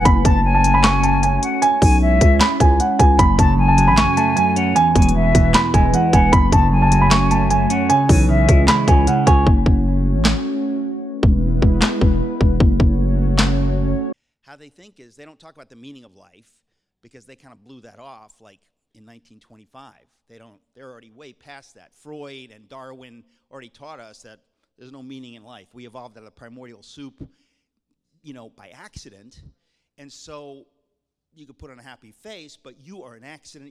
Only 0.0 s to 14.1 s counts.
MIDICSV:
0, 0, Header, 1, 7, 480
1, 0, Start_track
1, 0, Key_signature, 3, "minor"
1, 0, Tempo, 392157
1, 66, Time_signature, 4, 2, 24, 8
1, 17293, End_track
2, 0, Start_track
2, 0, Title_t, "Grand piano"
2, 0, Program_c, 0, 0
2, 61, Note_on_c, 0, 83, 102
2, 287, Note_off_c, 0, 83, 0
2, 311, Note_on_c, 0, 81, 87
2, 647, Note_off_c, 0, 81, 0
2, 666, Note_on_c, 0, 81, 80
2, 890, Note_off_c, 0, 81, 0
2, 904, Note_on_c, 0, 83, 79
2, 1017, Note_off_c, 0, 83, 0
2, 1023, Note_on_c, 0, 85, 91
2, 1248, Note_off_c, 0, 85, 0
2, 1265, Note_on_c, 0, 81, 77
2, 1489, Note_off_c, 0, 81, 0
2, 1506, Note_on_c, 0, 80, 80
2, 1730, Note_off_c, 0, 80, 0
2, 1981, Note_on_c, 0, 80, 99
2, 2894, Note_off_c, 0, 80, 0
2, 2945, Note_on_c, 0, 83, 84
2, 3169, Note_off_c, 0, 83, 0
2, 3189, Note_on_c, 0, 80, 81
2, 3412, Note_off_c, 0, 80, 0
2, 3427, Note_on_c, 0, 78, 72
2, 3651, Note_off_c, 0, 78, 0
2, 3662, Note_on_c, 0, 80, 89
2, 3888, Note_off_c, 0, 80, 0
2, 3902, Note_on_c, 0, 83, 106
2, 4128, Note_off_c, 0, 83, 0
2, 4149, Note_on_c, 0, 81, 75
2, 4486, Note_off_c, 0, 81, 0
2, 4506, Note_on_c, 0, 81, 79
2, 4730, Note_off_c, 0, 81, 0
2, 4743, Note_on_c, 0, 83, 83
2, 4857, Note_off_c, 0, 83, 0
2, 4867, Note_on_c, 0, 85, 90
2, 5090, Note_off_c, 0, 85, 0
2, 5104, Note_on_c, 0, 81, 80
2, 5329, Note_off_c, 0, 81, 0
2, 5339, Note_on_c, 0, 80, 87
2, 5566, Note_off_c, 0, 80, 0
2, 5820, Note_on_c, 0, 80, 103
2, 6734, Note_off_c, 0, 80, 0
2, 6790, Note_on_c, 0, 83, 92
2, 7012, Note_off_c, 0, 83, 0
2, 7026, Note_on_c, 0, 80, 89
2, 7250, Note_off_c, 0, 80, 0
2, 7272, Note_on_c, 0, 78, 80
2, 7493, Note_off_c, 0, 78, 0
2, 7507, Note_on_c, 0, 80, 85
2, 7731, Note_off_c, 0, 80, 0
2, 7741, Note_on_c, 0, 83, 105
2, 7967, Note_off_c, 0, 83, 0
2, 7991, Note_on_c, 0, 81, 83
2, 8327, Note_off_c, 0, 81, 0
2, 8346, Note_on_c, 0, 81, 82
2, 8570, Note_off_c, 0, 81, 0
2, 8583, Note_on_c, 0, 83, 78
2, 8696, Note_off_c, 0, 83, 0
2, 8703, Note_on_c, 0, 85, 91
2, 8928, Note_off_c, 0, 85, 0
2, 8945, Note_on_c, 0, 81, 74
2, 9169, Note_off_c, 0, 81, 0
2, 9186, Note_on_c, 0, 80, 82
2, 9410, Note_off_c, 0, 80, 0
2, 9661, Note_on_c, 0, 80, 102
2, 10575, Note_off_c, 0, 80, 0
2, 10626, Note_on_c, 0, 83, 84
2, 10850, Note_off_c, 0, 83, 0
2, 10870, Note_on_c, 0, 80, 78
2, 11092, Note_off_c, 0, 80, 0
2, 11108, Note_on_c, 0, 78, 75
2, 11331, Note_off_c, 0, 78, 0
2, 11342, Note_on_c, 0, 80, 87
2, 11568, Note_off_c, 0, 80, 0
2, 17293, End_track
3, 0, Start_track
3, 0, Title_t, "Flute"
3, 0, Program_c, 1, 73
3, 306, Note_on_c, 1, 81, 87
3, 534, Note_off_c, 1, 81, 0
3, 546, Note_on_c, 1, 80, 85
3, 1697, Note_off_c, 1, 80, 0
3, 1746, Note_on_c, 1, 78, 73
3, 1974, Note_off_c, 1, 78, 0
3, 2226, Note_on_c, 1, 80, 83
3, 2454, Note_off_c, 1, 80, 0
3, 2466, Note_on_c, 1, 76, 82
3, 2917, Note_off_c, 1, 76, 0
3, 4145, Note_on_c, 1, 81, 85
3, 4373, Note_off_c, 1, 81, 0
3, 4385, Note_on_c, 1, 80, 85
3, 5537, Note_off_c, 1, 80, 0
3, 5585, Note_on_c, 1, 78, 88
3, 5813, Note_off_c, 1, 78, 0
3, 6065, Note_on_c, 1, 80, 76
3, 6293, Note_off_c, 1, 80, 0
3, 6306, Note_on_c, 1, 76, 84
3, 6757, Note_off_c, 1, 76, 0
3, 7505, Note_on_c, 1, 78, 82
3, 7734, Note_off_c, 1, 78, 0
3, 7986, Note_on_c, 1, 81, 85
3, 8214, Note_off_c, 1, 81, 0
3, 8226, Note_on_c, 1, 80, 82
3, 9377, Note_off_c, 1, 80, 0
3, 9426, Note_on_c, 1, 78, 74
3, 9654, Note_off_c, 1, 78, 0
3, 9906, Note_on_c, 1, 80, 85
3, 10134, Note_off_c, 1, 80, 0
3, 10146, Note_on_c, 1, 76, 79
3, 10597, Note_off_c, 1, 76, 0
3, 17293, End_track
4, 0, Start_track
4, 0, Title_t, "Ambient pad"
4, 0, Program_c, 2, 92
4, 66, Note_on_c, 2, 57, 90
4, 66, Note_on_c, 2, 61, 81
4, 66, Note_on_c, 2, 66, 82
4, 66, Note_on_c, 2, 73, 95
4, 1967, Note_off_c, 2, 57, 0
4, 1967, Note_off_c, 2, 61, 0
4, 1967, Note_off_c, 2, 66, 0
4, 1986, Note_on_c, 2, 56, 85
4, 1986, Note_on_c, 2, 61, 82
4, 1986, Note_on_c, 2, 64, 80
4, 3887, Note_off_c, 2, 56, 0
4, 3887, Note_off_c, 2, 64, 0
4, 3907, Note_on_c, 2, 57, 84
4, 3907, Note_on_c, 2, 66, 78
4, 5777, Note_off_c, 2, 73, 0
4, 5787, Note_off_c, 2, 61, 0
4, 5807, Note_off_c, 2, 57, 0
4, 5807, Note_off_c, 2, 66, 0
4, 5826, Note_on_c, 2, 56, 87
4, 5826, Note_on_c, 2, 59, 80
4, 5826, Note_on_c, 2, 64, 81
4, 5826, Note_on_c, 2, 71, 94
4, 7726, Note_off_c, 2, 64, 0
4, 7726, Note_off_c, 2, 71, 0
4, 7727, Note_off_c, 2, 56, 0
4, 7727, Note_off_c, 2, 59, 0
4, 7745, Note_on_c, 2, 57, 87
4, 7745, Note_on_c, 2, 73, 97
4, 7746, Note_on_c, 2, 61, 79
4, 7746, Note_on_c, 2, 66, 82
4, 9646, Note_off_c, 2, 57, 0
4, 9646, Note_off_c, 2, 66, 0
4, 9647, Note_off_c, 2, 61, 0
4, 9665, Note_on_c, 2, 56, 86
4, 9665, Note_on_c, 2, 61, 78
4, 9665, Note_on_c, 2, 64, 80
4, 11547, Note_off_c, 2, 73, 0
4, 11566, Note_off_c, 2, 56, 0
4, 11566, Note_off_c, 2, 61, 0
4, 11566, Note_off_c, 2, 64, 0
4, 11586, Note_on_c, 2, 57, 87
4, 11586, Note_on_c, 2, 61, 81
4, 11586, Note_on_c, 2, 66, 77
4, 11586, Note_on_c, 2, 73, 94
4, 13487, Note_off_c, 2, 57, 0
4, 13487, Note_off_c, 2, 61, 0
4, 13487, Note_off_c, 2, 66, 0
4, 13487, Note_off_c, 2, 73, 0
4, 13506, Note_on_c, 2, 56, 85
4, 13506, Note_on_c, 2, 59, 77
4, 13506, Note_on_c, 2, 64, 77
4, 13506, Note_on_c, 2, 71, 95
4, 15407, Note_off_c, 2, 56, 0
4, 15407, Note_off_c, 2, 59, 0
4, 15407, Note_off_c, 2, 64, 0
4, 15407, Note_off_c, 2, 71, 0
4, 15426, Note_on_c, 2, 57, 86
4, 15426, Note_on_c, 2, 61, 78
4, 15426, Note_on_c, 2, 66, 82
4, 15426, Note_on_c, 2, 73, 95
4, 17293, Note_off_c, 2, 57, 0
4, 17293, Note_off_c, 2, 61, 0
4, 17293, Note_off_c, 2, 66, 0
4, 17293, Note_off_c, 2, 73, 0
4, 17293, End_track
5, 0, Start_track
5, 0, Title_t, "Clean electric guitar"
5, 0, Program_c, 3, 27
5, 3904, Note_on_c, 3, 42, 94
5, 4146, Note_on_c, 3, 49, 90
5, 4371, Note_off_c, 3, 42, 0
5, 4385, Note_on_c, 3, 42, 87
5, 4625, Note_on_c, 3, 54, 85
5, 4852, Note_off_c, 3, 42, 0
5, 4866, Note_on_c, 3, 42, 82
5, 5106, Note_on_c, 3, 57, 92
5, 5332, Note_off_c, 3, 42, 0
5, 5346, Note_off_c, 3, 49, 0
5, 5346, Note_on_c, 3, 42, 88
5, 5587, Note_on_c, 3, 61, 86
5, 5819, Note_off_c, 3, 42, 0
5, 5824, Note_on_c, 3, 40, 95
5, 5825, Note_off_c, 3, 54, 0
5, 5826, Note_off_c, 3, 57, 0
5, 5826, Note_off_c, 3, 61, 0
5, 6066, Note_on_c, 3, 47, 82
5, 6291, Note_off_c, 3, 40, 0
5, 6306, Note_on_c, 3, 40, 87
5, 6545, Note_on_c, 3, 52, 78
5, 6772, Note_off_c, 3, 40, 0
5, 6786, Note_on_c, 3, 40, 97
5, 7024, Note_on_c, 3, 56, 92
5, 7252, Note_off_c, 3, 40, 0
5, 7266, Note_off_c, 3, 47, 0
5, 7266, Note_on_c, 3, 40, 84
5, 7506, Note_on_c, 3, 59, 89
5, 7740, Note_off_c, 3, 40, 0
5, 7745, Note_off_c, 3, 52, 0
5, 7745, Note_off_c, 3, 56, 0
5, 7745, Note_on_c, 3, 42, 93
5, 7746, Note_off_c, 3, 59, 0
5, 7986, Note_on_c, 3, 49, 78
5, 8210, Note_off_c, 3, 42, 0
5, 8225, Note_on_c, 3, 42, 86
5, 8465, Note_on_c, 3, 54, 84
5, 8689, Note_off_c, 3, 42, 0
5, 8704, Note_on_c, 3, 42, 89
5, 8946, Note_on_c, 3, 57, 93
5, 9172, Note_off_c, 3, 42, 0
5, 9186, Note_off_c, 3, 49, 0
5, 9186, Note_on_c, 3, 42, 74
5, 9427, Note_on_c, 3, 61, 90
5, 9665, Note_off_c, 3, 54, 0
5, 9665, Note_on_c, 3, 49, 96
5, 9666, Note_off_c, 3, 42, 0
5, 9666, Note_off_c, 3, 57, 0
5, 9666, Note_off_c, 3, 61, 0
5, 9905, Note_on_c, 3, 52, 82
5, 10130, Note_off_c, 3, 49, 0
5, 10145, Note_on_c, 3, 49, 85
5, 10385, Note_on_c, 3, 56, 82
5, 10612, Note_off_c, 3, 49, 0
5, 10626, Note_on_c, 3, 49, 86
5, 10864, Note_on_c, 3, 61, 91
5, 11091, Note_off_c, 3, 49, 0
5, 11105, Note_off_c, 3, 52, 0
5, 11105, Note_on_c, 3, 49, 89
5, 11346, Note_on_c, 3, 73, 98
5, 11585, Note_off_c, 3, 61, 0
5, 11586, Note_off_c, 3, 49, 0
5, 11586, Note_off_c, 3, 56, 0
5, 11586, Note_off_c, 3, 73, 0
5, 17293, End_track
6, 0, Start_track
6, 0, Title_t, "808-style bass"
6, 0, Program_c, 4, 38
6, 66, Note_on_c, 4, 30, 114
6, 296, Note_off_c, 4, 30, 0
6, 305, Note_on_c, 4, 30, 104
6, 1697, Note_off_c, 4, 30, 0
6, 2225, Note_on_c, 4, 35, 102
6, 2686, Note_off_c, 4, 35, 0
6, 2707, Note_on_c, 4, 37, 105
6, 2937, Note_off_c, 4, 37, 0
6, 3185, Note_on_c, 4, 37, 107
6, 3416, Note_off_c, 4, 37, 0
6, 3665, Note_on_c, 4, 37, 110
6, 3896, Note_off_c, 4, 37, 0
6, 3906, Note_on_c, 4, 30, 108
6, 4136, Note_off_c, 4, 30, 0
6, 4145, Note_on_c, 4, 30, 107
6, 4746, Note_on_c, 4, 33, 96
6, 4764, Note_off_c, 4, 30, 0
6, 4974, Note_off_c, 4, 33, 0
6, 6065, Note_on_c, 4, 28, 104
6, 6526, Note_off_c, 4, 28, 0
6, 6546, Note_on_c, 4, 28, 105
6, 6776, Note_off_c, 4, 28, 0
6, 7024, Note_on_c, 4, 28, 105
6, 7256, Note_off_c, 4, 28, 0
6, 7505, Note_on_c, 4, 28, 106
6, 7736, Note_off_c, 4, 28, 0
6, 7746, Note_on_c, 4, 30, 108
6, 7976, Note_off_c, 4, 30, 0
6, 7985, Note_on_c, 4, 30, 101
6, 9377, Note_off_c, 4, 30, 0
6, 9905, Note_on_c, 4, 35, 101
6, 10366, Note_off_c, 4, 35, 0
6, 10387, Note_on_c, 4, 37, 107
6, 10617, Note_off_c, 4, 37, 0
6, 10865, Note_on_c, 4, 37, 105
6, 11096, Note_off_c, 4, 37, 0
6, 11345, Note_on_c, 4, 37, 108
6, 11576, Note_off_c, 4, 37, 0
6, 11586, Note_on_c, 4, 30, 113
6, 11816, Note_off_c, 4, 30, 0
6, 11825, Note_on_c, 4, 30, 104
6, 12425, Note_on_c, 4, 33, 99
6, 12444, Note_off_c, 4, 30, 0
6, 12654, Note_off_c, 4, 33, 0
6, 13745, Note_on_c, 4, 28, 105
6, 14206, Note_off_c, 4, 28, 0
6, 14227, Note_on_c, 4, 28, 103
6, 14457, Note_off_c, 4, 28, 0
6, 14705, Note_on_c, 4, 28, 109
6, 14936, Note_off_c, 4, 28, 0
6, 15185, Note_on_c, 4, 28, 106
6, 15416, Note_off_c, 4, 28, 0
6, 15426, Note_on_c, 4, 30, 109
6, 15656, Note_off_c, 4, 30, 0
6, 15665, Note_on_c, 4, 30, 103
6, 17057, Note_off_c, 4, 30, 0
6, 17293, End_track
7, 0, Start_track
7, 0, Title_t, "Drums"
7, 65, Note_on_c, 9, 42, 84
7, 66, Note_on_c, 9, 36, 127
7, 188, Note_off_c, 9, 36, 0
7, 188, Note_off_c, 9, 42, 0
7, 305, Note_on_c, 9, 36, 112
7, 306, Note_on_c, 9, 42, 83
7, 428, Note_off_c, 9, 36, 0
7, 429, Note_off_c, 9, 42, 0
7, 787, Note_on_c, 9, 42, 85
7, 909, Note_off_c, 9, 42, 0
7, 1026, Note_on_c, 9, 38, 120
7, 1026, Note_on_c, 9, 42, 85
7, 1029, Note_on_c, 9, 39, 98
7, 1148, Note_off_c, 9, 38, 0
7, 1149, Note_off_c, 9, 42, 0
7, 1151, Note_off_c, 9, 39, 0
7, 1267, Note_on_c, 9, 42, 64
7, 1389, Note_off_c, 9, 42, 0
7, 1506, Note_on_c, 9, 42, 72
7, 1628, Note_off_c, 9, 42, 0
7, 1747, Note_on_c, 9, 42, 92
7, 1869, Note_off_c, 9, 42, 0
7, 1986, Note_on_c, 9, 42, 84
7, 2108, Note_off_c, 9, 42, 0
7, 2225, Note_on_c, 9, 36, 108
7, 2226, Note_on_c, 9, 46, 91
7, 2348, Note_off_c, 9, 36, 0
7, 2349, Note_off_c, 9, 46, 0
7, 2707, Note_on_c, 9, 36, 94
7, 2707, Note_on_c, 9, 42, 83
7, 2829, Note_off_c, 9, 36, 0
7, 2829, Note_off_c, 9, 42, 0
7, 2946, Note_on_c, 9, 38, 117
7, 2946, Note_on_c, 9, 42, 82
7, 2949, Note_on_c, 9, 39, 96
7, 3068, Note_off_c, 9, 38, 0
7, 3069, Note_off_c, 9, 42, 0
7, 3072, Note_off_c, 9, 39, 0
7, 3185, Note_on_c, 9, 36, 90
7, 3187, Note_on_c, 9, 42, 71
7, 3307, Note_off_c, 9, 36, 0
7, 3309, Note_off_c, 9, 42, 0
7, 3426, Note_on_c, 9, 42, 71
7, 3548, Note_off_c, 9, 42, 0
7, 3665, Note_on_c, 9, 36, 95
7, 3666, Note_on_c, 9, 42, 81
7, 3788, Note_off_c, 9, 36, 0
7, 3789, Note_off_c, 9, 42, 0
7, 3906, Note_on_c, 9, 36, 127
7, 3906, Note_on_c, 9, 42, 81
7, 4028, Note_off_c, 9, 36, 0
7, 4028, Note_off_c, 9, 42, 0
7, 4145, Note_on_c, 9, 36, 110
7, 4146, Note_on_c, 9, 42, 86
7, 4268, Note_off_c, 9, 36, 0
7, 4269, Note_off_c, 9, 42, 0
7, 4626, Note_on_c, 9, 42, 85
7, 4749, Note_off_c, 9, 42, 0
7, 4865, Note_on_c, 9, 38, 121
7, 4866, Note_on_c, 9, 42, 85
7, 4869, Note_on_c, 9, 39, 97
7, 4988, Note_off_c, 9, 38, 0
7, 4989, Note_off_c, 9, 42, 0
7, 4991, Note_off_c, 9, 39, 0
7, 5106, Note_on_c, 9, 42, 65
7, 5229, Note_off_c, 9, 42, 0
7, 5345, Note_on_c, 9, 42, 71
7, 5468, Note_off_c, 9, 42, 0
7, 5586, Note_on_c, 9, 42, 87
7, 5708, Note_off_c, 9, 42, 0
7, 5825, Note_on_c, 9, 42, 83
7, 5948, Note_off_c, 9, 42, 0
7, 6065, Note_on_c, 9, 36, 111
7, 6065, Note_on_c, 9, 42, 70
7, 6145, Note_off_c, 9, 42, 0
7, 6145, Note_on_c, 9, 42, 71
7, 6187, Note_off_c, 9, 36, 0
7, 6225, Note_off_c, 9, 42, 0
7, 6225, Note_on_c, 9, 42, 68
7, 6348, Note_off_c, 9, 42, 0
7, 6546, Note_on_c, 9, 36, 95
7, 6546, Note_on_c, 9, 42, 86
7, 6669, Note_off_c, 9, 36, 0
7, 6669, Note_off_c, 9, 42, 0
7, 6785, Note_on_c, 9, 38, 121
7, 6786, Note_on_c, 9, 42, 82
7, 6789, Note_on_c, 9, 39, 96
7, 6908, Note_off_c, 9, 38, 0
7, 6908, Note_off_c, 9, 42, 0
7, 6911, Note_off_c, 9, 39, 0
7, 7024, Note_on_c, 9, 36, 95
7, 7026, Note_on_c, 9, 42, 67
7, 7147, Note_off_c, 9, 36, 0
7, 7149, Note_off_c, 9, 42, 0
7, 7266, Note_on_c, 9, 42, 71
7, 7388, Note_off_c, 9, 42, 0
7, 7505, Note_on_c, 9, 36, 101
7, 7506, Note_on_c, 9, 42, 82
7, 7627, Note_off_c, 9, 36, 0
7, 7629, Note_off_c, 9, 42, 0
7, 7746, Note_on_c, 9, 36, 126
7, 7746, Note_on_c, 9, 42, 83
7, 7868, Note_off_c, 9, 36, 0
7, 7868, Note_off_c, 9, 42, 0
7, 7985, Note_on_c, 9, 36, 108
7, 7986, Note_on_c, 9, 42, 84
7, 8108, Note_off_c, 9, 36, 0
7, 8109, Note_off_c, 9, 42, 0
7, 8467, Note_on_c, 9, 42, 85
7, 8589, Note_off_c, 9, 42, 0
7, 8706, Note_on_c, 9, 38, 123
7, 8706, Note_on_c, 9, 42, 84
7, 8709, Note_on_c, 9, 39, 98
7, 8828, Note_off_c, 9, 38, 0
7, 8829, Note_off_c, 9, 42, 0
7, 8831, Note_off_c, 9, 39, 0
7, 8946, Note_on_c, 9, 42, 64
7, 9069, Note_off_c, 9, 42, 0
7, 9186, Note_on_c, 9, 42, 71
7, 9308, Note_off_c, 9, 42, 0
7, 9426, Note_on_c, 9, 42, 91
7, 9549, Note_off_c, 9, 42, 0
7, 9666, Note_on_c, 9, 42, 83
7, 9788, Note_off_c, 9, 42, 0
7, 9905, Note_on_c, 9, 36, 113
7, 9906, Note_on_c, 9, 46, 91
7, 10028, Note_off_c, 9, 36, 0
7, 10029, Note_off_c, 9, 46, 0
7, 10386, Note_on_c, 9, 36, 98
7, 10386, Note_on_c, 9, 42, 86
7, 10509, Note_off_c, 9, 36, 0
7, 10509, Note_off_c, 9, 42, 0
7, 10625, Note_on_c, 9, 38, 124
7, 10626, Note_on_c, 9, 42, 85
7, 10629, Note_on_c, 9, 39, 97
7, 10748, Note_off_c, 9, 38, 0
7, 10748, Note_off_c, 9, 42, 0
7, 10751, Note_off_c, 9, 39, 0
7, 10864, Note_on_c, 9, 36, 96
7, 10866, Note_on_c, 9, 42, 69
7, 10987, Note_off_c, 9, 36, 0
7, 10989, Note_off_c, 9, 42, 0
7, 11105, Note_on_c, 9, 42, 69
7, 11228, Note_off_c, 9, 42, 0
7, 11345, Note_on_c, 9, 36, 101
7, 11346, Note_on_c, 9, 42, 82
7, 11467, Note_off_c, 9, 36, 0
7, 11468, Note_off_c, 9, 42, 0
7, 11586, Note_on_c, 9, 36, 123
7, 11708, Note_off_c, 9, 36, 0
7, 11825, Note_on_c, 9, 36, 106
7, 11948, Note_off_c, 9, 36, 0
7, 12546, Note_on_c, 9, 38, 115
7, 12549, Note_on_c, 9, 39, 89
7, 12668, Note_off_c, 9, 38, 0
7, 12671, Note_off_c, 9, 39, 0
7, 13745, Note_on_c, 9, 36, 111
7, 13868, Note_off_c, 9, 36, 0
7, 14227, Note_on_c, 9, 36, 93
7, 14349, Note_off_c, 9, 36, 0
7, 14465, Note_on_c, 9, 38, 114
7, 14469, Note_on_c, 9, 39, 97
7, 14588, Note_off_c, 9, 38, 0
7, 14591, Note_off_c, 9, 39, 0
7, 14705, Note_on_c, 9, 36, 92
7, 14827, Note_off_c, 9, 36, 0
7, 15185, Note_on_c, 9, 36, 95
7, 15308, Note_off_c, 9, 36, 0
7, 15426, Note_on_c, 9, 36, 125
7, 15548, Note_off_c, 9, 36, 0
7, 15665, Note_on_c, 9, 36, 106
7, 15788, Note_off_c, 9, 36, 0
7, 16385, Note_on_c, 9, 38, 117
7, 16389, Note_on_c, 9, 39, 93
7, 16508, Note_off_c, 9, 38, 0
7, 16511, Note_off_c, 9, 39, 0
7, 17293, End_track
0, 0, End_of_file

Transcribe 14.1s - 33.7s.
how they think is they don't talk about the meaning of life because they kind of blew that off like in 1925. They don't, they're already way past that. Freud and Darwin already taught us that there's no meaning in life. We evolved out of primordial soup, you know, by accident. And so you could put on a happy face, but you are an accident.